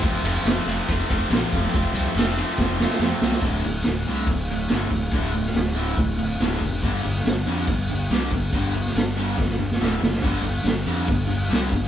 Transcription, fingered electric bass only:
X:1
M:4/4
L:1/8
Q:1/4=141
K:Dm
V:1 name="Fingered electric bass" clef=bass
F,,, F,,, F,,, F,,, F,,, F,,, B,,, F,,, | F,,, C,, F,,,2 F,,,2 F,, C,, | D,,, D,,, D,,, C,, D,,,2 G,,, D,,, | D,,,2 D,,,2 D,,,2 D,,, F,,, |
G,,, G,,, G,,, F,, G,,,2 C,, G,,, | G,,,2 G,,,2 G,,,2 D,,, ^F,,, | G,,, G,,, G,,, F,, G,,,2 C,, G,,, |]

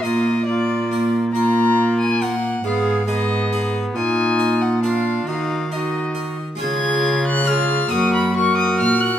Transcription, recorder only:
X:1
M:3/4
L:1/8
Q:1/4=137
K:Bbphr
V:1 name="Recorder"
F2 F4 | F4- F z | A2 A4 | F4 F2 |
G2 G3 z | A4 A2 | B2 B4 |]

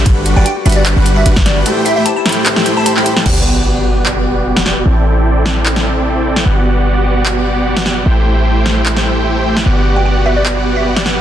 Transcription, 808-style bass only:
X:1
M:4/4
L:1/16
Q:"Swing 16ths" 1/4=150
K:G
V:1 name="808-style bass" clef=bass
G,,,3 G,,, z2 G,,,3 G,,,3 G,,,4 | z16 | G,,,16 | A,,,16 |
G,,,16 | A,,,16 | G,,,16 |]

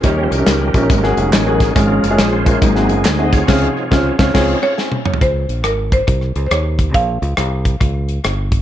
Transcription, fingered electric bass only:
X:1
M:4/4
L:1/8
Q:"Swing" 1/4=139
K:Db
V:1 name="Fingered electric bass" clef=bass
E,, C,, D,, B,,, A,,, F,,, =A,,,2 | A,,, G,,, B,,,2 A,,, G,,, =D,,2 | D,, z D,, D,, D,, z3 | D,, B,,, A,,,2 C,, D,, E,,2 |
B,,, D,, C,,2 D,,2 =G,,,2 |]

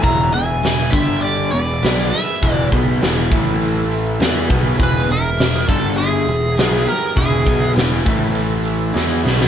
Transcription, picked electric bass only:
X:1
M:4/4
L:1/8
Q:1/4=101
K:Emix
V:1 name="Picked electric bass" clef=bass
E,,, E,,, E,,, =G,,,2 E,,, B,,, z | E,,, B,,, E,,, A,,,3 E,, B,,, | E,,, E,,, E,,, =G,,,2 E,,, B,,, z | E,,, B,,, E,,, A,,,3 E,, B,,, |]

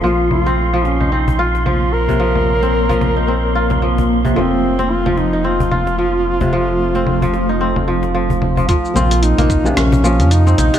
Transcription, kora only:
X:1
M:4/4
L:1/16
Q:"Swing 16ths" 1/4=111
K:none
V:1 name="Kora" clef=bass
F, z2 C2 F, z _E C z F2 F, z2 C, | F, z2 C2 F, z _E C z F2 F, z2 C, | F, z2 C2 F, z _E C z F2 F, z2 C, | F, z2 C2 F, z _E C z F, z F, z2 F, |
F, z C3 _B, z C, z2 F,3 C _E C, |]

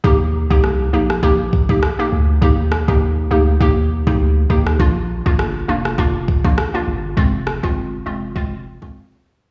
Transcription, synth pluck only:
X:1
M:4/4
L:1/16
Q:"Swing 16ths" 1/4=101
K:Eb
V:1 name="Synth pluck"
[B,EG] z2 [B,EG]3 [B,EG]2 [B,EG] z2 [B,EG] z [B,EG] z2 | [B,EG] z2 [B,EG]3 [B,EG]2 [B,EG] z2 [B,EG]3 [B,EG]2 | [B,DF] z2 [B,DF]3 [B,DF]2 [B,DF] z2 [B,DF] z [B,DF] z2 | [A,CF] z2 [A,CF]3 [A,CF]2 [A,CF] z2 [A,CF] z4 |]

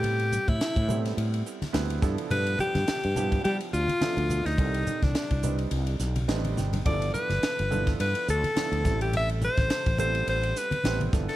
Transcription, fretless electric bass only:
X:1
M:4/4
L:1/16
Q:"Swing 16ths" 1/4=105
K:Am
V:1 name="Fretless electric bass" clef=bass
A,,3 A,, z A,,3 A,,2 z2 D,,2 G,, z | G,,2 z G,, z G,,3 G, z D,, z2 D,,2 D,, | C,,2 z C,, z C,,3 C,,2 B,,,2 A,,,2 G,,,2 | G,,,2 z G,,, z G,,,3 G,, z D,, z2 D,, A,,,2- |
A,,,3 A,,, z A,,,3 A,,,2 z2 A,,,2 G,,, z |]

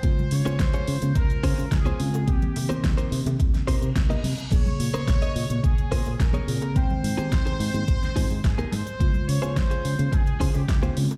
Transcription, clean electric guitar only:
X:1
M:4/4
L:1/16
Q:1/4=107
K:Dblyd
V:1 name="Clean electric guitar"
z3 [DFAc] z [DFAd] z4 [DFAc]2 z [DFAc] z2 | z3 [EGBc] z [EGBc] z4 [EGBc]2 z [EGBe] z2 | z3 [DABc] z [DABe] z4 [DABc]2 z [DABd] z2 | z3 [EGAc] z [EGAc] z4 [EGAc]2 z [EGAB] z2 |
z3 [DFAc] z [DFAc] z4 [DFAc]2 z [DFAc] z2 |]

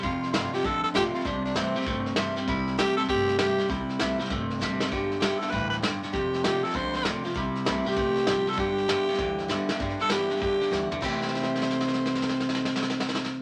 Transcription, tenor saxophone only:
X:1
M:4/4
L:1/8
Q:"Swing" 1/4=196
K:C
V:1 name="Tenor saxophone"
F2 F G A A G F | D D C4 z2 | E2 G A G2 G2 | E4 z4 |
G2 G A B B z2 | G2 G A c c z2 | E2 E G4 A | G6- G z |
z A G2 G3 z | c8- | c8 |]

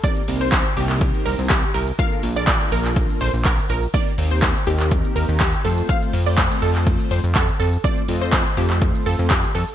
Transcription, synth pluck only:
X:1
M:4/4
L:1/16
Q:1/4=123
K:Fmix
V:1 name="Synth pluck"
d2 z c c2 G z3 B z G z B z | f2 z d d2 B z3 c z B z B z | d2 z c c2 G z3 B z G z A z | f2 z d c2 A z3 c z A z A z |
d2 z c c2 G z3 A z G z A z |]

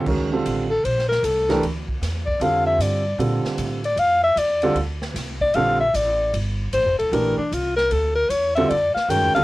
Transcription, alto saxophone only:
X:1
M:4/4
L:1/8
Q:"Swing" 1/4=153
K:Gdor
V:1 name="Alto saxophone"
z3 A c B A2 | z3 d f e d2 | z3 d f e d2 | z3 d f e d2 |
z2 c A B D F B | A B ^c e d f g f |]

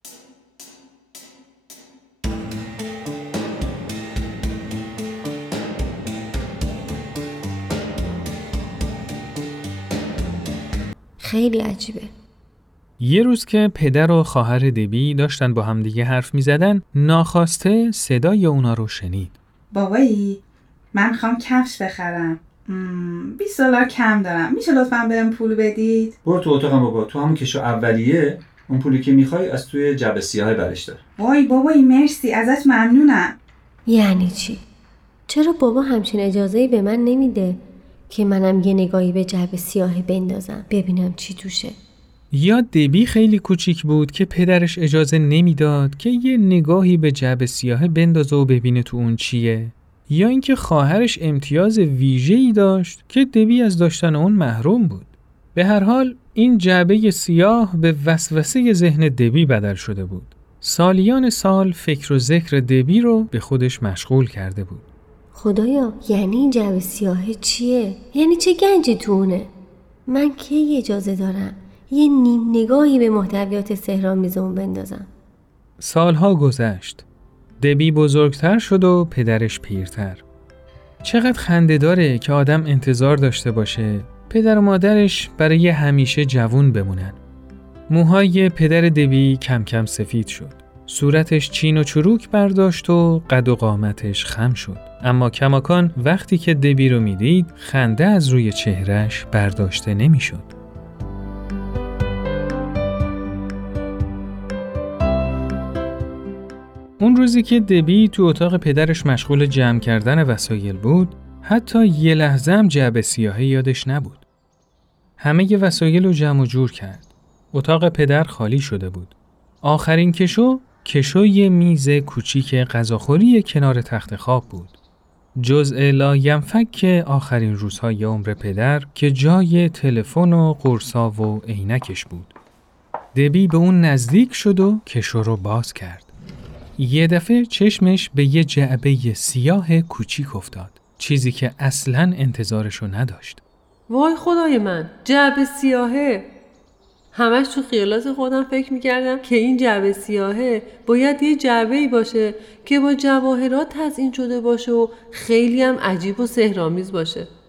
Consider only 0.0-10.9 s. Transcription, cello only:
X:1
M:4/4
L:1/8
Q:1/4=110
K:Am
V:1 name="Cello" clef=bass
z8 | A,, A,, A, D, A,, C, A,, A,, | A,, A,, A, D, A,, C, A,, C, | D,, D,, D, G,, D,, F,, D,, D,, |
D,, D,, D, G,, D,, F,, D,, ^G,, |]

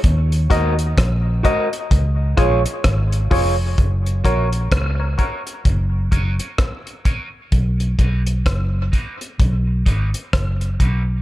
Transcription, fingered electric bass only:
X:1
M:4/4
L:1/16
Q:"Swing 16ths" 1/4=64
K:F#
V:1 name="Fingered electric bass" clef=bass
D,,2 D,,2 A,,,2 z2 C,,2 A,,, z G,,,2 E,,,2 | F,,,2 A,,,2 C,,2 z2 F,,,2 F,,, z4 z | B,,,2 B,,,2 F,,,2 z2 B,,,2 G,,, z F,,,2 B,,,2 |]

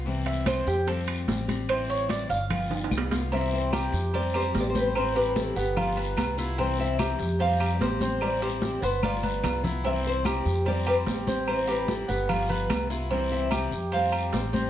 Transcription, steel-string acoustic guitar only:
X:1
M:4/4
L:1/8
Q:1/4=147
K:C
V:1 name="Steel-string acoustic guitar"
[C,E,G,CE]2 [E,G,CE] z [F,G,CG]2 [F,G,CG] [G,CG] | [E,G,CE]2 [E,G,CE] z [G,B,F]2 [G,B,F] [B,F] | [C,E,G,CE]2 [E,G,CE] z [F,G,CG]2 [F,G,CG] [G,CG] | [E,G,CE]2 [E,G,CE] z [G,B,F]2 [G,B,F] [B,F] |
[C,E,G,CE]2 [E,G,CE] z [F,G,CG]2 [F,G,CG] [G,CG] | [E,G,CE]2 [E,G,CE] z [G,B,F]2 [G,B,F] [B,F] | [C,E,G,CE]2 [E,G,CE] z [F,G,CG]2 [F,G,CG] [G,CG] | [E,G,CE]2 [E,G,CE] z [G,B,F]2 [G,B,F] [B,F] |
[C,E,G,CE]2 [E,G,CE] z [F,G,CG]2 [F,G,CG] [G,CG] |]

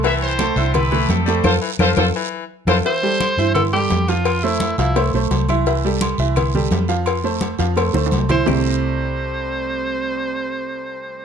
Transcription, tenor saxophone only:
X:1
M:4/4
L:1/8
Q:1/4=171
K:C
V:1 name="Tenor saxophone"
z8 | z8 | c4 A G2 F- | F E2 E2 z3 |
z8 | z6 z c | c8- | c8 |]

